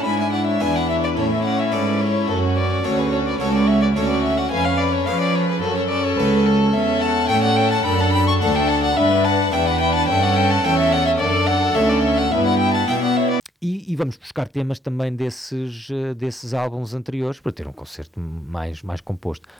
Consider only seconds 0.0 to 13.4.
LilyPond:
<<
  \new Staff \with { instrumentName = "Violin" } { \time 4/4 \key fis \minor \tempo 4 = 108 b''16 gis''16 fis''16 e''16 gis''16 fis''16 e''16 d''16 cis''16 e''16 fis''16 e''16 d''8 cis''8 | a'8 d''8 cis''16 b'16 cis''16 d''16 cis''16 d''16 e''16 d''16 cis''16 d''16 e''16 fis''16 | gis''16 eis''16 d''16 cis''16 eis''16 d''16 cis''16 b'16 a'16 cis''16 d''16 cis''16 b'8 a'8 | \key d \major e''8 a''8 g''16 fis''16 g''16 a''16 b''16 a''16 b''16 cis'''16 a''16 g''16 a''16 fis''16 |
e''8 a''8 g''16 fis''16 g''16 a''16 g''16 fis''16 g''16 a''16 g''16 e''16 fis''16 e''16 | d''8 fis''8 e''16 d''16 e''16 fis''16 e''16 fis''16 g''16 a''16 g''16 fis''16 e''16 d''16 | }
  \new Staff \with { instrumentName = "Violin section" } { \time 4/4 \key fis \minor gis''16 e''16 d''16 cis''16 e''16 d''16 cis''16 b'16 a'16 cis''16 d''16 cis''16 b'8 a'8 | fis'8 b'8 a'16 gis'16 a'16 b'16 a'16 b'16 cis''16 b'16 a'16 b'16 cis''16 d''16 | eis''16 cis''16 b'16 a'16 cis''16 b'16 a'16 gis'16 fis'16 a'16 b'16 a'16 gis'8 fis'8 | \key d \major cis''8 fis''8 e''16 d''16 e''16 fis''16 g''16 fis''16 g''16 a''16 fis''16 e''16 fis''16 d''16 |
b'8 fis''8 e''16 d''16 e''16 fis''16 e''16 d''16 e''16 fis''16 e''16 cis''16 d''16 cis''16 | a'8 d''8 cis''16 b'16 cis''16 d''16 b'16 d''16 e''16 fis''16 e''16 d''16 cis''16 b'16 | }
  \new Staff \with { instrumentName = "Violin section" } { \time 4/4 \key fis \minor e'4 e'4 e'2 | fis'4 fis'4 fis'4 fis'4 | b'4 b'4 a'2 | \key d \major a'4 a'4 a'4 a'4 |
b'4 b'4 a'4 a'4 | a'2 e'4 e'4 | }
  \new Staff \with { instrumentName = "Harpsichord" } { \time 4/4 \key fis \minor gis,4 <e, d' e' b'>4 a,4 <gis, cis' e' a'>4 | fis,4 <d, cis' fis' a'>4 <cis, cis' fis' a'>4 <d, cis' fis' a'>4 | eis,4 <eis cis' gis' b'>4 fis,4 <cis, cis' fis' a'>4 | \key d \major e,4 <a, cis' g' a'>4 fis,4 <d, d' fis' a'>4 |
g,4 <e, d' e' b'>4 g,4 <e, cis' e' a'>4 | fis,4 <d, a fis' a'>4 g,4 <b, b e' g'>4 | }
  \new Staff \with { instrumentName = "Viola section" } { \time 4/4 \key fis \minor d'4 d'4 cis'2 | cis'4 cis'4 cis'4 cis'4 | cis'4 cis'4 cis'2 | \key d \major cis'4 cis'4 d'4 d'4 |
d'4 d'4 cis'4 cis'4 | d'4 cis'4 b4 b4 | }
  \new Staff \with { instrumentName = "Cello section" } { \clef bass \time 4/4 \key fis \minor gis,4 e,4 a,4 gis,4 | fis,4 d,4 cis,4 d,4 | eis,4 eis4 fis,4 cis,4 | \key d \major e,4 a,4 fis,4 d,4 |
g,4 e,4 g,4 e,4 | fis,4 d,4 g,4 b,4 | }
>>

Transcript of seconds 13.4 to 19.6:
e, e, vamos buscar temas também desses, uh, desses álbuns anteriores para ter um concerto mais, mais composto.